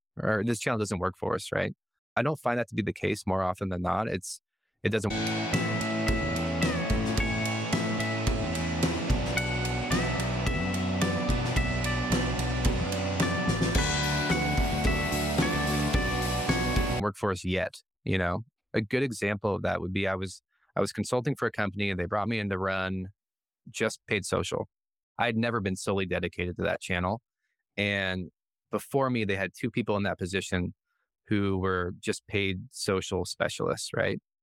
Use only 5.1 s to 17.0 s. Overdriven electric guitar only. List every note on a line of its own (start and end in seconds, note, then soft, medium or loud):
5.10 5.82 E3 medium
5.10 5.81 A3 medium
5.10 5.80 C#4 medium
5.80 7.14 E3 medium
5.80 7.15 A3 medium
5.80 7.16 C#4 medium
7.15 7.97 E3 medium
7.15 7.98 A3 medium
7.15 7.97 C#4 medium
7.98 9.07 E3 medium
7.98 9.07 A3 medium
7.98 9.07 C#4 medium
9.07 9.91 F#3 medium
9.07 9.92 B3 medium
9.07 9.92 D4 loud
9.91 11.28 F#3 medium
9.91 11.29 B3 medium
9.91 11.30 D4 medium
11.29 12.09 F#3 medium
11.29 12.10 B3 medium
11.29 12.10 D4 medium
12.10 13.46 F#3 medium
12.10 13.46 B3 medium
12.10 13.47 D4 medium
13.75 14.29 A3 medium
13.75 14.29 D4 medium
13.75 14.30 F#4 medium
14.30 14.57 A3 medium
14.30 14.57 D4 medium
14.30 14.57 F#4 medium
14.58 14.85 A3 medium
14.58 14.85 D4 medium
14.58 14.85 F#4 loud
14.85 15.38 A3 loud
14.85 15.38 D4 loud
14.85 15.38 F#4 loud
15.39 15.66 A3 medium
15.39 15.66 D4 medium
15.39 15.66 F#4 medium
15.66 15.94 A3 medium
15.66 15.93 D4 medium
15.66 15.93 F#4 medium
15.94 16.47 B3 medium
15.94 16.47 D4 loud
15.94 16.48 F#4 medium
16.48 16.73 B3 medium
16.48 16.74 D4 medium
16.48 16.75 F#4 medium
16.74 17.00 B3 medium
16.74 17.00 D4 medium
16.74 17.00 F#4 medium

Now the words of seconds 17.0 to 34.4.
work for us yet. You know, a good example of that would be I was, I was consulting for a company and they brought me in to run just paid social. I had never been solely dedicated to that channel. And before me, they had two people in that position who were just paid social specialists, right?